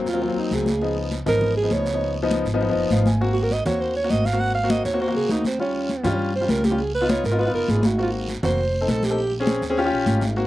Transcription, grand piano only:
0.14 F#3 A#3 C4
0.22 F#3 A#3 C4
0.29 F#3 A#3 C4
0.82 F3 B3 D#4
1.26 F3 B3 D#4
1.63 F3 B3 D#4
1.94 F3 B3 D#4
2.23 F3 B3 D#4
2.54 F3 B3 D#4
2.61 F3 B3 D#4
2.69 F3 B3 D#4
2.78 D#5
2.92 F5
3.07 G#5
3.21 A#3 C4 F#4
3.66 A#3 C4 F#4
4.04 A#3 C4 F#4
4.33 A#3 C4 F#4
4.63 A#3 C4 F#4
4.93 A#3 C4 F#4
5.01 A#3 C4 F#4
5.08 A#3 C4 F#4
5.59 G3 C#4 F4
6.03 G3 C#4 F4
6.40 G3 C#4 F4
6.71 G3 C#4 F4
7.01 B3 D#4 F4
7.31 B3 D#4 F4
7.38 B3 D#4 F4
7.46 B3 D#4 F4
7.98 A#3 C4 F#4
8.43 A#3 C4 F#4
8.81 C4 D#4 A4
9.10 C4 D#4 A4
9.40 C4 C#4 G#4
9.70 C4 C#4 G#4
9.78 C#4 F4 G4
9.85 C#4 F4 G4
10.36 A#3 C4 F#4

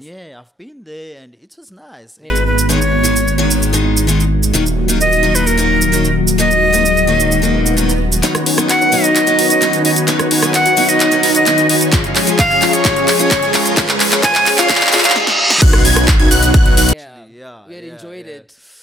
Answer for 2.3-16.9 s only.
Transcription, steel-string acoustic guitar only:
2.69 D#3 G#3 B3 D#4
3.03 D#3 G#3 B3 D#4
3.38 D#3 G#3 B3 D#4
3.73 D#3 G#3 B3 D#4
4.07 D#3 G#3 B3 D#4
4.53 D#3 F#3 A#3 D#4
4.88 D#3 F#3 A#3 D#4
5.23 D#3 F#3 A#3 D#4
5.57 D#3 F#3 A#3 D#4
5.92 D#3 F#3 A#3 D#4
6.38 D#3 F#3 A#3 D#4
6.73 D#3 F#3 A#3 D#4
7.07 D#3 F#3 A#3 D#4
7.42 D#3 F#3 A#3 D#4
7.77 D#3 F#3 A#3 D#4
8.23 F#3 B3 C#4 D#4
8.57 F#3 B3 C#4 D#4
8.92 F#3 B3 C#4 D#4
9.27 F#3 B3 C#4 D#4
9.61 F#3 B3 C#4 D#4
10.07 F#3 B3 C#4 D#4
10.42 F#3 B3 C#4 D#4
10.77 F#3 B3 C#4 D#4
11.11 F#3 B3 C#4 D#4
11.46 F#3 B3 C#4 D#4
11.92 F3 G#3 C#4 F4
12.27 F3 G#3 C#4 F4
12.61 F3 G#3 C#4 F4
12.84 F3 G#3 C#4 F4
13.19 F3 G#3 C#4 F4
13.53 F3 G#3 C#4 F4
13.77 F3 G#3 C#4 F4
14.11 F3 G#3 C#4 F4
14.23 F3 G#3 C#4 F4
14.57 F3 G#3 C#4 F4
14.69 F3 G#3 C#4
14.92 F3 G#3 C#4 F4

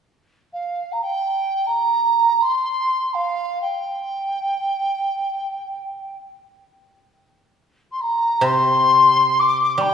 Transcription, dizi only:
0.53 F5
0.92 A#5
1.02 G5
1.66 A#5
2.41 C6
3.14 F5
3.61 G5
7.91 C6
8.01 A#5
8.44 C6
9.39 D6
9.81 G5

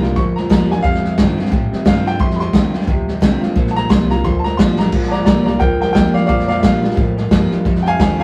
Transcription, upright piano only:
Already playing: A#5
0.16 C#6
0.36 A#5
0.51 A#5
0.72 G#5
0.83 F5
1.87 F5
2.07 G5
2.20 C6
2.36 B5
2.40 C6
3.71 A5
3.76 A#5
3.90 C6
4.11 A#5
4.25 C6
4.39 A5
4.44 A#5
4.57 C6
4.79 A#5
5.08 D5 A5
5.12 A#5
5.25 D5 A#5
5.44 D5 A#5
5.59 A#4 G5
5.81 A#4 G5
5.93 A#4 G5
6.14 D5 F5
6.27 D5 F5
6.48 D5 F5
6.59 E5
6.64 F5
7.83 G5
7.87 F5 G#5
8.00 F5 G#5
8.20 F5

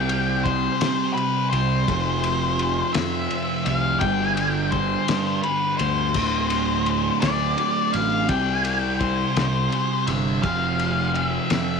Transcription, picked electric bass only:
Already playing: C2
0.82 C3
1.53 C2
1.89 F1
2.96 F2
3.67 C2
4.01 G1
5.09 G2
5.81 D2
6.15 D1
7.23 D2
7.95 A1
8.29 C2
9.36 C2
10.08 G1
10.44 F1
11.51 F2

